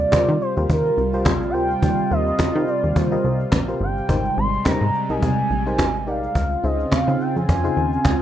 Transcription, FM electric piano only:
0.12 0.34 F4 medium
0.12 0.34 G4 medium
0.12 0.34 A#4 medium
0.12 0.34 C5 loud
0.57 0.83 F4 medium
0.57 0.84 G4 medium
0.57 0.84 A#4 medium
0.57 0.84 C5 medium
1.13 1.33 F4 medium
1.13 1.33 G4 medium
1.13 1.33 A#4 medium
1.13 1.33 C5 loud
1.54 1.81 F4 medium
1.54 1.81 G4 medium
1.54 1.81 A#4 medium
1.54 1.81 C5 medium
2.11 2.32 F4 medium
2.11 2.32 G4 medium
2.11 2.32 A#4 medium
2.11 2.32 C5 medium
2.55 2.82 F4 medium
2.55 2.82 G4 medium
2.55 2.82 A#4 medium
2.55 2.82 C5 medium
3.11 3.38 F4 medium
3.11 3.38 G4 medium
3.11 3.38 A#4 medium
3.11 3.39 D#5 medium
3.68 3.87 F4 medium
3.68 3.87 G4 medium
3.68 3.88 A#4 medium
3.68 3.88 C5 medium
4.09 4.36 D#4 medium
4.09 4.36 G4 medium
4.09 4.36 A#4 medium
4.09 4.36 C5 medium
4.66 4.87 D#4 medium
4.66 4.87 G4 medium
4.66 4.87 A#4 medium
4.66 4.87 C5 medium
5.10 5.36 D#4 medium
5.10 5.36 G4 medium
5.10 5.37 A#4 medium
5.10 5.37 D#5 medium
5.66 5.86 D#4 loud
5.66 5.86 G4 medium
5.66 5.86 A#4 medium
5.66 5.86 C5 loud
6.07 6.34 D#4 medium
6.07 6.34 G4 medium
6.07 6.34 A#4 medium
6.07 6.34 D5 medium
6.63 6.85 D#4 medium
6.63 6.85 F4 medium
6.63 6.85 G#4 medium
6.63 6.85 C5 medium
7.07 7.34 D#4 medium
7.07 7.34 F4 medium
7.07 7.34 G#4 medium
7.07 7.34 C5 medium
7.64 7.91 D#4 medium
7.64 7.91 F4 medium
7.64 7.91 G#4 medium
7.64 7.91 C5 loud

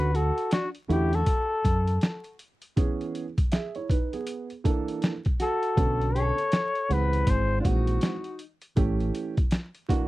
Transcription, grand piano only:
0.88 1.18 D3 medium
0.88 1.18 A3 medium
0.88 1.18 C#4 medium
0.88 1.18 F#4 medium
2.76 3.23 E3 medium
2.76 3.24 B3 medium
2.76 3.24 C#4 medium
2.76 3.24 G#4 medium
3.52 3.75 G#4 medium
3.52 3.74 E5 medium
3.76 3.89 E4 medium
3.76 3.89 C#5 medium
3.90 4.12 D#4 medium
3.90 4.12 B4 medium
4.13 4.49 B3 medium
4.13 4.49 G#4 medium
4.64 5.11 E3 medium
4.64 5.11 A#3 medium
4.64 5.11 D4 medium
4.64 5.12 A4 medium
5.76 6.33 D3 medium
5.76 6.33 B3 medium
5.76 6.33 C#4 medium
5.76 6.33 A4 medium
6.89 7.62 E3 medium
6.89 7.63 G#3 medium
6.89 7.63 C4 medium
6.89 7.96 F#5 medium
7.64 8.11 E3 medium
7.64 8.11 G#3 medium
7.64 8.11 C4 medium
7.64 8.11 F#4 medium
8.76 9.33 E3 medium
8.76 9.33 A3 medium
8.76 9.33 C#4 medium
8.76 9.33 G4 medium
9.89 10.07 E3 loud
9.89 10.07 A#3 medium
9.89 10.07 D4 medium
9.89 10.07 F#4 loud

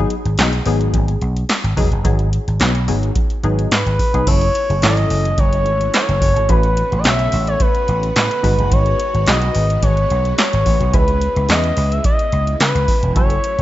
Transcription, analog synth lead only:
3.72 4.29 B4 medium
4.28 4.82 C#5 loud
4.83 5.40 D#5 loud
5.39 5.94 C#5 loud
5.94 6.51 C#5 loud
6.49 7.00 B4 loud
6.99 7.07 D#5 medium
7.05 7.47 E5 loud
7.48 7.63 C#5 medium
7.61 8.16 B4 loud
8.17 8.74 B4 loud
8.73 9.29 C#5 loud
9.28 9.82 D#5 loud
9.83 10.34 C#5 loud
10.38 10.95 C#5 loud
10.93 11.49 B4 loud
11.49 11.94 D#5 loud
11.92 12.04 E5 loud
12.05 12.57 D#5 loud
12.60 13.12 B4 loud
13.16 13.62 C#5 loud

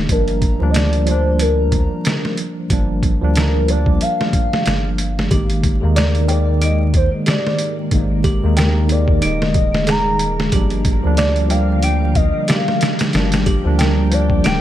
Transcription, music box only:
5.31 5.93 G4 medium
5.96 6.17 D5 loud
6.28 6.58 G5 medium
6.61 7.24 D#4 medium
7.26 7.58 G4 medium
8.24 8.54 G4 loud
8.57 9.19 G5 medium
9.22 9.84 D#4 medium
9.87 10.08 G#4 medium
10.53 11.15 G4 medium
11.18 11.38 D5 loud
11.51 11.80 G5 medium
11.83 12.46 D4 medium
12.49 12.80 G4 medium
13.46 13.76 G4 loud
13.79 14.41 G5 medium
14.44 14.60 D4 medium

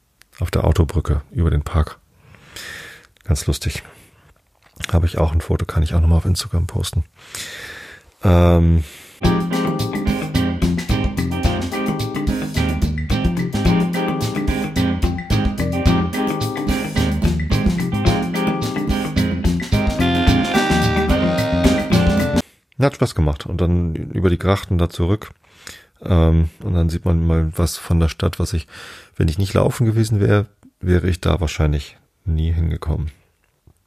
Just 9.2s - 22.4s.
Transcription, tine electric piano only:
9.23 9.37 G#3 medium
9.23 9.37 C4 medium
9.23 9.38 D#4 medium
9.23 9.38 G4 loud
9.52 10.02 G#3 medium
9.52 10.02 C4 medium
9.52 10.03 D#4 medium
9.52 10.03 G4 medium
11.16 11.23 D#4 medium
11.16 11.24 G4 medium
11.30 11.37 D#4 medium
11.30 11.37 G4 loud
11.44 11.58 G#3 medium
11.44 11.58 C4 medium
11.44 11.58 D#4 medium
11.44 11.58 F4 loud
11.71 12.22 G#3 medium
11.71 12.22 C4 medium
11.71 12.23 D#4 medium
11.71 12.23 G4 medium
13.37 13.44 D#4 medium
13.37 13.45 G4 medium
13.53 13.59 D#4 medium
13.53 13.60 G4 loud
13.68 13.80 G#3 medium
13.68 13.80 C4 medium
13.68 13.81 D#4 medium
13.68 13.81 G4 medium
13.96 14.45 G#3 medium
13.96 14.45 C4 medium
13.96 14.45 D#4 medium
13.96 14.45 G4 medium
15.04 15.29 G5 medium
15.32 15.57 D#5 medium
15.59 15.65 D#4 medium
15.59 15.66 A#4 medium
15.59 15.85 D5 medium
15.74 15.79 D#4 medium
15.74 15.80 G4 loud
15.88 16.01 G#3 medium
15.88 16.01 C4 medium
15.88 16.01 D#4 medium
15.88 16.01 G4 loud
16.16 16.65 G#3 medium
16.16 16.66 C4 medium
16.16 16.66 D#4 medium
16.16 16.66 G4 loud
17.79 17.86 D#4 medium
17.79 17.86 G4 loud
17.94 18.00 D#4 loud
17.94 18.00 G4 loud
18.06 18.20 G#3 medium
18.06 18.20 C4 medium
18.06 18.20 D#4 medium
18.06 18.20 F4 loud
18.34 18.84 G#3 medium
18.34 18.85 C4 medium
18.34 18.85 D#4 medium
18.34 18.85 G4 loud
19.99 20.06 D#4 medium
19.99 20.06 G4 medium
20.12 20.19 D#4 medium
20.12 20.20 G#4 medium

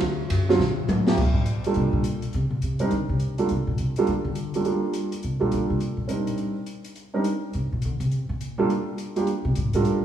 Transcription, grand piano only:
0.49 0.59 D3 medium
0.49 0.59 F#3 medium
0.49 0.59 C4 medium
0.49 0.59 F4 medium
1.07 1.17 F3 medium
1.07 1.17 A3 medium
1.07 1.17 A#3 medium
1.07 1.17 G4 medium
1.66 2.03 G3 medium
1.66 2.03 A#3 medium
1.66 2.03 D4 medium
1.66 2.03 F4 medium
1.66 2.04 A4 medium
2.80 2.90 G3 medium
2.80 2.90 C4 medium
2.80 2.90 D4 medium
2.80 2.90 D#4 medium
2.80 2.90 A#4 medium
3.38 3.48 G3 medium
3.38 3.48 A#3 medium
3.38 3.48 D4 medium
3.38 3.49 F4 medium
3.38 3.49 A4 medium
3.98 4.07 G3 medium
3.98 4.07 A#3 medium
3.98 4.07 D4 medium
3.98 4.07 F4 medium
3.98 4.07 A4 medium
4.55 4.64 G3 soft
4.55 4.64 A#3 soft
4.55 4.64 D4 soft
4.55 4.64 F4 soft
4.55 4.64 A4 medium
4.65 5.09 G3 soft
4.65 5.09 A#3 soft
4.65 5.09 D4 soft
4.65 5.09 F4 soft
4.65 5.09 A4 medium
5.40 5.78 G3 medium
5.40 5.78 A#3 medium
5.40 5.79 D4 soft
5.40 5.78 F4 medium
5.40 5.78 A4 medium
6.08 6.52 G3 soft
6.08 6.52 C4 soft
6.08 6.52 D4 soft
6.08 6.52 D#4 soft
6.08 6.52 A#4 soft
7.14 7.24 G3 medium
7.14 7.24 C4 medium
7.14 7.24 D4 medium
7.14 7.24 D#4 medium
7.14 7.24 A#4 medium
8.58 8.68 G3 medium
8.58 8.68 A#3 medium
8.58 8.68 D4 medium
8.58 8.69 F4 medium
8.58 8.69 A4 medium
9.16 9.26 G3 medium
9.16 9.26 A#3 medium
9.16 9.26 D4 medium
9.16 9.26 F4 medium
9.16 9.26 G4 medium
9.75 10.04 G3 medium
9.75 10.04 D4 medium
9.75 10.04 F4 medium
9.75 10.04 A4 medium
9.75 10.04 A#4 medium

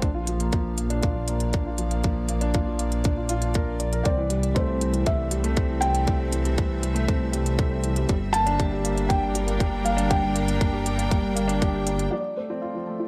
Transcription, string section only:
0.00 4.05 A#2 medium
0.00 1.63 C4 medium
0.00 0.88 A4 medium
0.00 4.06 F5 medium
0.75 4.05 A#3 medium
0.99 5.22 D5 medium
4.05 8.09 C3 medium
4.41 9.31 E5 medium
4.49 9.47 C4 medium
5.06 8.09 A4 medium
8.09 12.12 G3 medium
8.65 13.07 D4 medium
9.11 13.07 G5 medium
9.29 12.12 A#4 medium
12.13 13.07 F3 medium
12.39 13.07 C4 medium
12.50 13.07 A4 medium

